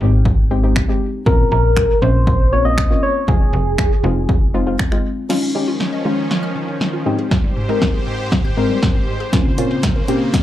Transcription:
0.00 fm bass G#1, synth pluck G#3 C4 D#4 G4
0.25 kick
0.50 synth pluck G#3 C4 D#4 G4
0.63 synth pluck G#3 C4 D#4 G4
0.76 finger snap, kick
0.88 synth pluck G#3 C4 D#4 G4
1.26 fm bass A#1, synth pluck A#3 C4 C#4 F4, soft synth lead A#4, kick
1.52 fm bass A#1, soft synth lead A#4
1.77 finger snap, kick
2.02 fm bass A#1, synth pluck A#3 C4 C#4 F4, soft synth lead C5
2.27 kick
2.52 synth pluck A#3 C4 C#4 F4, soft synth lead C#5
2.65 synth pluck A#3 C4 C#4 F4, soft synth lead D#5
2.78 finger snap, kick
2.90 synth pluck A#3 C4 C#4 F4
3.03 soft synth lead C#5
3.28 fm bass F1, synth pluck G#3 C4 D#4 F4, soft synth lead G#4, kick
3.53 fm bass F1
3.78 finger snap, kick
4.03 fm bass F1, synth pluck G#3 C4 D#4 F4
4.29 kick
4.54 synth pluck G#3 C4 D#4 F4
4.66 synth pluck G#3 C4 D#4 F4
4.79 finger snap, kick
4.91 synth pluck G#3 C4 D#4 F4, finger snap
5.29 supersaw synth D#3 F3 C#4, synth arpeggio sound D#3, synth pluck G#3 C#4 D#4 F4, snare, crash
5.42 synth arpeggio sound C#4
5.55 synth arpeggio sound D#3, synth pluck G#3 C#4 D#4 G4
5.68 synth arpeggio sound F4
5.80 synth arpeggio sound D#3, snare
5.93 synth arpeggio sound D#5
6.05 synth arpeggio sound D#3, synth pluck G#3 C#4 D#4 F4
6.30 synth arpeggio sound D#3, snare
6.43 synth arpeggio sound F6
6.56 synth arpeggio sound D#3
6.68 synth arpeggio sound C#4
6.81 synth arpeggio sound D#3, snare
6.93 synth arpeggio sound F4
7.06 synth arpeggio sound G#2, supersaw synth G#2 G4 C5, synth pluck G#3 C4 D#4 G4
7.19 synth arpeggio sound G#4
7.31 synth arpeggio sound G#2, kick, snare
7.44 synth arpeggio sound G3
7.56 synth arpeggio sound G#2
7.69 synth pluck G#3 C4 D#4 A#4, synth arpeggio sound C4
7.81 synth arpeggio sound G#2, kick, snare
7.94 synth arpeggio sound G#4
8.07 synth arpeggio sound G#2
8.32 synth arpeggio sound G#2, kick, snare
8.45 synth arpeggio sound G6
8.57 synth arpeggio sound G#2, synth pluck G#3 C4 D#4 A#4
8.70 synth arpeggio sound G3
8.83 synth arpeggio sound G#2, kick, snare
8.95 synth arpeggio sound C4
9.08 synth arpeggio sound G#2
9.20 synth arpeggio sound G#4
9.32 synth arpeggio sound A#2, supersaw synth C#3 A#3, synth pluck A#3 C4 C#4 F4, kick, snare, closed hi-hat
9.45 synth arpeggio sound C#3
9.58 synth arpeggio sound A#2, synth pluck A#3 C4 C#4 F4, closed hi-hat
9.71 synth arpeggio sound C4
9.83 synth arpeggio sound A#2, kick, snare, closed hi-hat
9.96 synth arpeggio sound A#4
10.08 synth arpeggio sound A#2, synth pluck A#3 C4 C#4 G4, closed hi-hat
10.34 synth arpeggio sound A#2, kick, snare, closed hi-hat

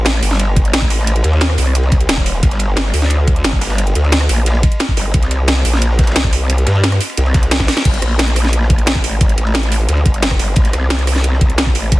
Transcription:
Already playing: wobble bass A1
0.05 snare, closed hi-hat, ride
0.14 snare
0.22 wobble bass G1, open hi-hat, ride
0.31 snare, ride
0.39 closed hi-hat, ride
0.56 kick, closed hi-hat, ride
0.65 closed hi-hat
0.73 wobble bass A1, snare, closed hi-hat, ride
0.82 kick
0.90 open hi-hat, ride
0.99 snare
1.07 closed hi-hat, ride
1.16 closed hi-hat
1.24 wobble bass D#2, closed hi-hat, ride
1.33 ride
1.41 snare, closed hi-hat, ride
1.50 cross-stick, snare
1.58 wobble bass C2, open hi-hat, ride
1.67 ride
1.75 closed hi-hat, ride
1.83 ride
1.92 kick, closed hi-hat, ride
2.01 closed hi-hat
2.09 wobble bass D#1, snare, closed hi-hat, ride
2.17 kick, snare
2.26 open hi-hat, ride
2.34 snare
2.43 wobble bass G1, kick, closed hi-hat, ride
2.51 snare, closed hi-hat
2.59 closed hi-hat, ride
2.76 snare, closed hi-hat, ride
2.86 snare
2.93 wobble bass D2, open hi-hat, ride
3.02 snare, ride
3.10 closed hi-hat, ride
3.27 kick, closed hi-hat, ride
3.36 closed hi-hat
3.44 wobble bass G1, snare, closed hi-hat, ride
3.53 kick
3.61 snare, open hi-hat, ride
3.70 snare, ride
3.78 closed hi-hat, ride
3.87 closed hi-hat
3.95 wobble bass D2, closed hi-hat, ride
4.04 ride
4.12 snare, closed hi-hat, ride
4.21 cross-stick, snare
4.29 wobble bass A#1, open hi-hat, ride
4.37 ride
4.46 closed hi-hat, ride
4.55 ride
4.63 kick, closed hi-hat, ride
4.72 closed hi-hat
4.80 snare, closed hi-hat, ride
4.89 kick, snare
4.97 wobble bass G1, snare, open hi-hat, ride
5.14 wobble bass C2, kick, closed hi-hat, ride
5.23 snare, closed hi-hat
5.31 closed hi-hat, ride
5.48 snare, closed hi-hat, ride
5.57 snare
5.65 wobble bass A#1, open hi-hat, ride
5.73 snare, ride
5.81 closed hi-hat, ride
5.91 snare
5.99 kick, snare, closed hi-hat, ride
6.03 snare, ride
6.07 snare, closed hi-hat, ride
6.12 snare, ride
6.15 wobble bass C2, snare, closed hi-hat, ride
6.24 kick
6.33 open hi-hat, ride
6.50 closed hi-hat, ride
6.58 closed hi-hat
6.67 wobble bass G2, snare, closed hi-hat, ride
6.75 ride
6.84 snare, closed hi-hat, ride
6.92 cross-stick, snare, closed hi-hat
7.01 open hi-hat, ride
7.10 ride
7.17 wobble bass C2, closed hi-hat, ride
7.26 ride
7.34 kick, snare, closed hi-hat, ride
7.43 snare, closed hi-hat
7.51 snare, closed hi-hat, ride
7.60 kick, snare, ride
7.67 snare, open hi-hat, ride
7.77 snare, ride
7.81 snare, ride
7.85 wobble bass G1, kick, closed hi-hat, crash, ride
7.94 snare, closed hi-hat
8.02 wobble bass A#1, cross-stick, closed hi-hat, ride
8.19 snare, closed hi-hat, ride
8.28 snare, closed hi-hat
8.35 cross-stick, open hi-hat, ride
8.44 snare, ride
8.53 closed hi-hat, ride
8.61 snare
8.70 kick, closed hi-hat, ride
8.78 closed hi-hat
8.86 snare, closed hi-hat, ride
8.95 wobble bass A1, kick, snare
9.04 open hi-hat, ride
9.12 ride
9.21 wobble bass G#1, kick, closed hi-hat, ride
9.29 closed hi-hat
9.38 wobble bass A1, closed hi-hat, ride
9.47 ride
9.54 snare, closed hi-hat, ride
9.63 snare, closed hi-hat
9.72 open hi-hat, ride
9.81 ride
9.89 wobble bass D2, closed hi-hat, ride
9.97 ride
10.06 wobble bass G1, kick, closed hi-hat, ride
10.14 closed hi-hat
10.22 snare, closed hi-hat, ride
10.31 kick, cross-stick, snare
10.39 wobble bass G1, snare, open hi-hat, ride
10.56 wobble bass A1, kick, closed hi-hat, ride
10.65 snare, closed hi-hat
10.73 wobble bass C2, cross-stick, closed hi-hat, ride
10.90 snare, closed hi-hat, ride
10.99 snare, closed hi-hat
11.07 cross-stick, open hi-hat, ride
11.16 snare, ride
11.24 closed hi-hat, ride
11.33 snare
11.41 kick, closed hi-hat, ride
11.50 closed hi-hat
11.58 snare, closed hi-hat, ride
11.67 wobble bass A#1, kick
11.75 open hi-hat, ride
11.92 kick, closed hi-hat, ride

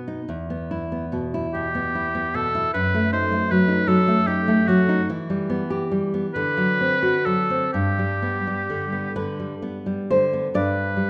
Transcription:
Already playing: nylon-string guitar B2 B3
0.08 nylon-string guitar D#4
0.29 nylon-string guitar E2
0.50 nylon-string guitar B3
0.71 nylon-string guitar E4
0.92 nylon-string guitar B3
1.12 nylon-string guitar B2
1.34 nylon-string guitar E4
1.53 nylon-string guitar B2, oboe G4
1.75 nylon-string guitar B3
1.95 nylon-string guitar E4
2.15 nylon-string guitar B3
2.34 nylon-string guitar B2, oboe A4
2.55 nylon-string guitar E4
2.74 nylon-string guitar F#2, oboe B4
2.94 nylon-string guitar A3
3.13 nylon-string guitar D#4, oboe C5
3.32 nylon-string guitar A3
3.51 nylon-string guitar F#3, oboe B4
3.68 nylon-string guitar D#4
3.87 nylon-string guitar F#3, oboe A4
4.08 nylon-string guitar A3
4.27 nylon-string guitar D#4, oboe G4
4.48 nylon-string guitar A3
4.67 nylon-string guitar F#3, oboe F#4
4.89 nylon-string guitar D#4
5.10 nylon-string guitar E3
5.30 nylon-string guitar G3
5.50 nylon-string guitar B3
5.70 nylon-string guitar G4
5.91 nylon-string guitar G3
6.14 nylon-string guitar B3
6.34 nylon-string guitar D3, oboe B4
6.57 nylon-string guitar F#3
6.81 nylon-string guitar C4
7.02 nylon-string guitar F#4
7.26 nylon-string guitar F#3, oboe A4
7.50 nylon-string guitar C4
7.73 nylon-string guitar G2, oboe G4
7.99 nylon-string guitar G3
8.22 nylon-string guitar B3
8.47 nylon-string guitar G3
8.70 nylon-string guitar D3
8.92 nylon-string guitar B3
9.16 nylon-string guitar D3 B4
9.39 nylon-string guitar G3
9.62 nylon-string guitar B3
9.86 nylon-string guitar G3
10.10 nylon-string guitar D3 C5
10.33 nylon-string guitar B3
10.54 nylon-string guitar G2 D5, oboe B4
10.97 nylon-string guitar G3

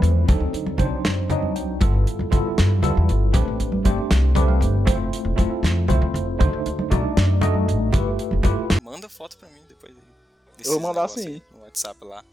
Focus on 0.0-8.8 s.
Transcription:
Already playing: tine electric piano F3 A3 C4 E4 B4
0.02 upright bass E2, closed hi-hat
0.28 upright bass D2, tine electric piano F#3 C4 D4 D#4 A4, kick, closed hi-hat, muted conga, low conga
0.40 upright bass D2, low conga
0.53 upright bass D2, closed hi-hat
0.66 high conga
0.78 upright bass C2, tine electric piano F#3 C4 D4 D#4 C5, kick, closed hi-hat, muted conga, low conga
1.05 upright bass F#2, snare, closed hi-hat
1.17 low conga
1.30 tine electric piano F#3 C4 D4 D#4 F#4 D#5, closed hi-hat, low conga
1.42 high conga
1.56 upright bass C2, tine electric piano G5, closed hi-hat
1.80 upright bass G1, tine electric piano G3 B3 E4 F4 A4, kick, closed hi-hat, muted conga, low conga
1.95 low conga
2.07 closed hi-hat
2.19 upright bass F1, high conga
2.31 upright bass G1, tine electric piano G3 B3 E4 F4 A4, kick, closed hi-hat, muted conga, low conga
2.45 muted upright bass stroke
2.58 upright bass G2, snare, closed hi-hat
2.70 low conga
2.82 upright bass D2, tine electric piano G3 B3 E4 F4 A4, closed hi-hat, muted conga, low conga
2.95 upright bass E2, high conga
3.09 upright bass G1, closed hi-hat
3.33 upright bass A1, tine electric piano A3 C4 D4 G4 B4, kick, closed hi-hat, muted conga, low conga
3.48 upright bass A1
3.59 upright bass A1, closed hi-hat, low conga
3.72 high conga
3.84 upright bass G1, tine electric piano A3 C4 D4 G4 C5, kick, closed hi-hat, muted conga
3.98 low conga
4.11 upright bass C2, snare, closed hi-hat, low conga
4.35 tine electric piano A3 C4 D4 G4 B4 D5, closed hi-hat, muted conga, low conga
4.48 tine electric piano F5, high conga, low conga
4.60 upright bass G1, tine electric piano G5, closed hi-hat
4.75 low conga
4.85 upright bass F1, tine electric piano A3 C4 E4 F4 C5, kick, closed hi-hat, muted conga, low conga
5.00 low conga
5.13 closed hi-hat
5.25 upright bass E1
5.36 upright bass F1, tine electric piano A3 C4 E4 F4 A4, kick, closed hi-hat, muted conga
5.50 muted upright bass stroke
5.63 upright bass F2, snare, closed hi-hat
5.88 upright bass C2, tine electric piano A3 C4 E4 F4 C5, closed hi-hat, muted conga, low conga
6.02 upright bass D2, high conga
6.14 upright bass F1, closed hi-hat
6.39 upright bass D2, tine electric piano A3 D4 D#4 F#4 C5, kick, closed hi-hat, muted conga, low conga
6.53 upright bass D2, low conga
6.66 upright bass D2, closed hi-hat
6.79 high conga
6.90 upright bass C2, tine electric piano A3 D4 D#4 F#4 D5, kick, closed hi-hat, muted conga, low conga
7.17 upright bass F#2, snare, closed hi-hat
7.30 low conga
7.41 tine electric piano A3 D4 D#4 F#4 D#5, closed hi-hat, muted conga, low conga
7.54 high conga
7.68 upright bass A1, closed hi-hat
7.92 upright bass G1, tine electric piano A3 E4 F4 G4 B4, kick, closed hi-hat, muted conga, low conga
8.06 low conga
8.19 closed hi-hat
8.31 upright bass F1, high conga
8.43 upright bass G1, tine electric piano A3 E4 F4 G4 B4, kick, closed hi-hat, muted conga, low conga
8.59 muted upright bass stroke
8.70 upright bass G2, snare, closed hi-hat

